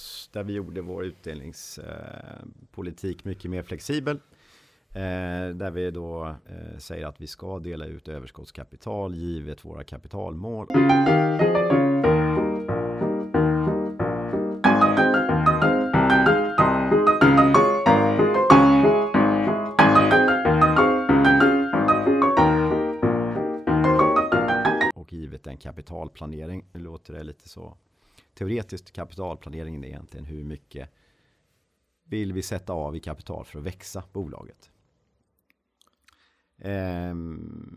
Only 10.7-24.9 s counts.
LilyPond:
<<
  \new Staff \with { instrumentName = "Upright piano" } { \time 2/4 \key aes \major \tempo 4 = 93 f''16 g''16 f''8 ees''16 d''16 des''8 | bes'2~ | bes'4 r4 | <aes'' aes'''>16 <ees'' ees'''>16 <g'' g'''>16 <f'' f'''>8 <ees'' ees'''>16 <f'' f'''>8~ |
<f'' f'''>16 <g'' g'''>16 <f'' f'''>8 <ees'' c''' ees'''>8. <ees'' ees'''>16 | <f'' f'''>16 <ees'' ees'''>16 <des'' des'''>8 <bes' f'' bes''>8. <c'' c'''>16 | <des'' aes'' des'''>2 | <aes'' aes'''>16 <ees'' ees'''>16 <g'' g'''>16 <f'' f'''>8 <ees'' ees'''>16 <f'' des''' f'''>8~ |
<f'' des''' f'''>16 <g'' g'''>16 <f'' f'''>8. <ees'' ees'''>8 <des'' des'''>16 | <bes' g'' bes''>2~ | <bes' g'' bes''>16 <c'' c'''>16 <des'' des'''>16 <ees'' ees'''>16 <f'' f'''>16 <g'' g'''>16 <aes'' aes'''>16 <bes'' bes'''>16 | }
  \new Staff \with { instrumentName = "Upright piano" } { \clef bass \time 2/4 \key aes \major <des f'>8 <ees g'>8 <f aes'>8 <des f'>8 | <ees, ees>8 <g bes ees'>8 <bes,, bes,>8 <g bes ees'>8 | <ees, ees>8 <g bes ees'>8 <bes,, bes,>8 <g bes ees'>8 | <aes,, aes,>8 <aes c' ees'>8 <ees, ees>8 <aes c' ees'>8 |
<c, c>8 <aes ees' aes'>8 <c, c>8 <aes ees' aes'>8 | <des, des>8 <aes f' aes'>8 <aes,, aes,>8 <aes f' aes'>8 | <des, des>8 <aes fes' aes'>8 <aes,, aes,>8 <aes fes' aes'>8 | <aes,, aes,>8 <c' ees' aes'>8 <ees, ees>8 <c' ees' aes'>8 |
<des, des>8 <des' f' aes'>8 <aes,, aes,>8 <des' f' aes'>8 | <ees, ees>8 <bes ees' g'>8 <bes,, bes,>8 <bes ees' g'>8 | <ees, ees>8 <bes ees' g'>8 <bes,, bes,>8 <bes ees' g'>8 | }
>>